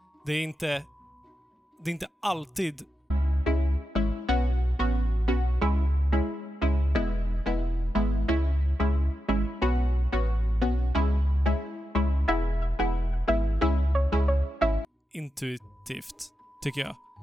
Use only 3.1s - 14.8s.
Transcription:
3.10 3.40 C#2 loud
3.46 3.75 C#2 loud
3.46 3.91 G#3 medium
3.46 3.91 C#4 medium
3.46 3.92 E4 medium
3.95 4.11 G#1 medium
3.95 4.26 G#3 medium
3.95 4.26 C#4 medium
3.95 4.26 E4 medium
4.28 4.73 B1 loud
4.28 4.75 B3 medium
4.28 4.75 C#4 medium
4.28 4.75 F#4 loud
4.79 5.30 A1 loud
4.79 5.24 B3 medium
4.79 5.25 C#4 medium
4.79 5.25 F#4 medium
5.28 5.58 B1 medium
5.28 5.59 B3 medium
5.28 5.59 C#4 medium
5.28 5.59 F#4 medium
5.61 6.21 C#2 loud
5.61 5.84 G#3 medium
5.61 5.84 C#4 medium
5.61 5.84 E4 loud
6.12 6.58 G#3 medium
6.12 6.58 C#4 medium
6.12 6.58 E4 medium
6.61 6.97 C#2 medium
6.61 6.92 G#3 medium
6.61 6.93 C#4 medium
6.61 6.93 E4 medium
6.95 7.40 E1 loud
6.95 7.42 G#3 loud
6.95 7.42 B3 medium
6.95 7.42 E4 loud
7.46 7.89 E1 medium
7.46 7.91 G#3 medium
7.46 7.91 B3 medium
7.46 7.91 E4 medium
7.95 8.25 G#1 medium
7.95 8.26 G#3 medium
7.95 8.26 B3 medium
7.95 8.26 E4 medium
8.28 8.73 C#2 loud
8.28 8.51 G#3 medium
8.28 8.51 C#4 medium
8.28 8.51 E4 loud
8.79 9.09 C#2 medium
8.79 9.25 G#3 medium
8.79 9.25 C#4 medium
8.79 9.25 E4 medium
9.28 9.44 G#1 medium
9.28 9.59 G#3 medium
9.28 9.59 C#4 medium
9.28 9.59 E4 medium
9.62 10.07 B1 loud
9.62 10.08 B3 medium
9.62 10.09 C#4 medium
9.62 10.09 F#4 loud
10.12 10.63 A1 medium
10.12 10.58 B3 medium
10.12 10.58 C#4 medium
10.12 10.58 F#4 medium
10.61 10.91 B1 medium
10.61 10.92 B3 medium
10.61 10.93 C#4 medium
10.61 10.93 F#4 medium
10.95 11.54 C#2 loud
10.95 11.17 G#3 loud
10.95 11.18 C#4 medium
10.95 11.18 E4 loud
11.46 11.91 G#3 medium
11.46 11.91 C#4 medium
11.46 11.91 E4 medium
11.95 12.24 C#2 medium
11.95 12.26 G#3 medium
11.95 12.26 C#4 medium
11.95 12.26 E4 medium
12.28 12.73 E1 loud
12.28 12.75 G#3 medium
12.28 12.75 B3 medium
12.28 12.75 E4 loud
12.28 12.43 E5 loud
12.79 13.23 E1 medium
12.79 13.24 G#3 medium
12.79 13.25 B3 medium
12.79 13.25 E4 medium
12.79 12.92 F#5 medium
13.28 13.58 G#1 loud
13.28 13.59 G#3 medium
13.28 13.59 B3 medium
13.28 13.59 E4 medium
13.28 13.43 E5 medium
13.61 14.07 C#2 loud
13.61 13.84 G#3 medium
13.61 13.84 C#4 medium
13.61 13.84 E4 loud
13.61 13.76 E5 medium
13.95 14.09 C#5 medium
14.12 14.42 C#2 loud
14.12 14.58 G#3 medium
14.12 14.58 C#4 medium
14.12 14.58 E4 medium
14.28 14.43 C#5 medium
14.61 14.77 G#1 medium
14.61 14.85 G#3 medium
14.61 14.85 C#4 medium
14.61 14.85 E4 medium
14.61 14.76 E5 medium

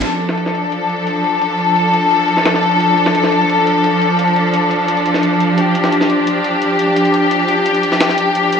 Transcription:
0.03 8.60 F3 medium
0.03 8.60 D4 medium
0.03 5.54 A4 medium
0.03 closed hi-hat medium
0.20 closed hi-hat medium
0.29 snare soft
0.38 closed hi-hat medium
0.46 snare soft
0.55 closed hi-hat medium
0.72 closed hi-hat medium
0.89 closed hi-hat medium
1.07 closed hi-hat medium
1.24 closed hi-hat medium
1.41 closed hi-hat medium
1.50 closed hi-hat soft
1.59 closed hi-hat medium
1.76 closed hi-hat medium
1.94 closed hi-hat medium
2.11 closed hi-hat medium
2.20 closed hi-hat soft
2.28 closed hi-hat medium
2.37 snare soft
2.45 snare loud
2.45 closed hi-hat medium
2.54 snare soft
2.63 closed hi-hat medium
2.80 closed hi-hat medium
2.98 closed hi-hat medium
3.06 snare medium
3.15 closed hi-hat medium
3.24 snare soft
3.32 closed hi-hat medium
3.50 closed hi-hat medium
3.67 closed hi-hat medium
3.84 closed hi-hat medium
4.02 closed hi-hat medium
4.19 closed hi-hat medium
4.28 closed hi-hat soft
4.36 closed hi-hat medium
4.54 closed hi-hat medium
4.71 closed hi-hat medium
4.88 closed hi-hat medium
4.97 closed hi-hat soft
5.06 closed hi-hat medium
5.14 snare soft
5.23 closed hi-hat medium
5.40 closed hi-hat medium
5.58 8.60 G4 medium
5.58 closed hi-hat medium
5.75 closed hi-hat medium
5.84 snare soft
5.92 closed hi-hat medium
6.01 snare soft
6.10 closed hi-hat medium
6.27 closed hi-hat medium
6.44 closed hi-hat medium
6.62 closed hi-hat medium
6.79 closed hi-hat medium
6.96 closed hi-hat medium
7.05 closed hi-hat soft
7.14 closed hi-hat medium
7.31 closed hi-hat medium
7.48 closed hi-hat medium
7.66 closed hi-hat medium
7.74 closed hi-hat soft
7.83 closed hi-hat medium
7.92 snare soft
8.01 snare loud
8.01 closed hi-hat medium
8.09 snare soft
8.18 closed hi-hat medium
8.35 closed hi-hat medium
8.35 riser medium
8.52 closed hi-hat medium

